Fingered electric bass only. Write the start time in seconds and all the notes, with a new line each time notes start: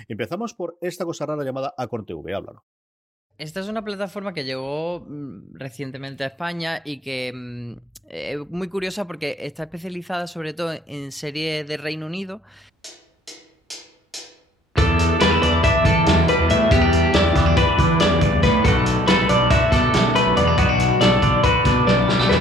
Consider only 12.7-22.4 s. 14.78 E2
15.21 E2
15.43 E2
15.85 E3
16.06 E2
16.39 E2
16.50 A2
16.71 E2
17.14 E2
17.36 E2
17.79 E3
18.01 E2
18.33 E2
18.43 A2
18.65 B1
19.08 B1
19.30 B1
19.72 B2
19.95 B1
20.27 B1
20.37 E2
20.58 B1
21.01 B1
21.22 B1
21.66 B2
21.87 B1
22.19 B1
22.30 E2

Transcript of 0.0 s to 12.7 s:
Empezamos por esta cosa rara llamada Acorn TV, háblalo. Esta es una plataforma que llegó mm, recientemente a España y que mm, es muy curiosa porque está especializada sobre todo en series de Reino Unido,